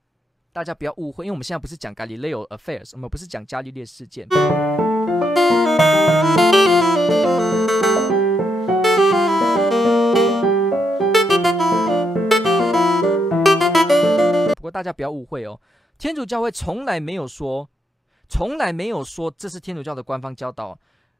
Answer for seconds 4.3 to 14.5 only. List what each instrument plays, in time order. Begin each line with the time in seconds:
Already playing: tenor saxophone F#4
4.35 grand piano D3 D4 D5
4.49 grand piano D3 D4 D5
4.78 grand piano A3 A4 A5
5.07 grand piano F3 F4 F5
5.21 grand piano D4 D5 D6
5.36 tenor saxophone F4
5.50 grand piano A#3 A#4 A#5
5.66 tenor saxophone D#4
5.78 grand piano D#3 D#4 D#5, tenor saxophone D#4
5.93 grand piano G3 G4 G5
6.07 grand piano D#3 D#4 D#5
6.22 tenor saxophone E4
6.36 grand piano A3 A4 A5, tenor saxophone F4
6.52 tenor saxophone G4
6.65 grand piano F3 F4 F5, tenor saxophone F4
6.80 grand piano F3 F4 F5, tenor saxophone E4
6.96 tenor saxophone D4
7.08 grand piano A3 A4 C5, tenor saxophone D4
7.23 grand piano F3 F4 F5, tenor saxophone C4
7.38 tenor saxophone A3
7.52 grand piano A3 A4 C5
7.68 tenor saxophone A3
7.81 grand piano G3 G4 G5, tenor saxophone A3
7.96 grand piano C4 C5 D#5
8.10 grand piano G3 G4 G5
8.39 grand piano A3 A4 C5
8.68 grand piano F#3 F#4 F#5
8.84 tenor saxophone A4
8.96 grand piano G3 G4 G5, tenor saxophone G4
9.11 grand piano G3 G4 G5, tenor saxophone F4
9.28 tenor saxophone E4
9.40 grand piano A#3 A#4 D5
9.55 grand piano G3 G4 G5, tenor saxophone D4
9.71 tenor saxophone A#3
9.84 grand piano A#3 A#4 D5
10.13 grand piano G3 G4 G5, tenor saxophone A#3
10.28 grand piano A#3 A#4 D5
10.43 grand piano G3 G4 G5
10.71 grand piano C#4 C#5 E5
11.00 grand piano G3 G4 G5
11.15 tenor saxophone A4
11.29 grand piano F3 F4 F5, tenor saxophone G4
11.43 grand piano F3 F4 F5, tenor saxophone F4
11.59 tenor saxophone E4
11.72 grand piano A3 A4 C5
11.86 grand piano F3 F4 F5, tenor saxophone D4
12.15 grand piano A3 A4 C5
12.31 tenor saxophone A4
12.44 grand piano F3 F4 F5, tenor saxophone G4
12.59 grand piano A#3 A#4 D5, tenor saxophone F4
12.73 grand piano F3 F4 F5, tenor saxophone E4
13.02 grand piano G3 G4 A#4, tenor saxophone D4
13.31 grand piano E3 E4 E5
13.46 tenor saxophone G4
13.60 grand piano F3 F4 F5, tenor saxophone F4
13.74 grand piano F3 F4 F5, tenor saxophone E4
13.89 tenor saxophone D4
14.03 grand piano A3 A4 C5
14.17 grand piano F3 F4 F5, tenor saxophone D4
14.33 tenor saxophone D4
14.46 grand piano A3 A4 C5, tenor saxophone D4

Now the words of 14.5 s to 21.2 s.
不过大家不要误会哦，天主教会从来没有说，从来没有说这是天主教的官方教导。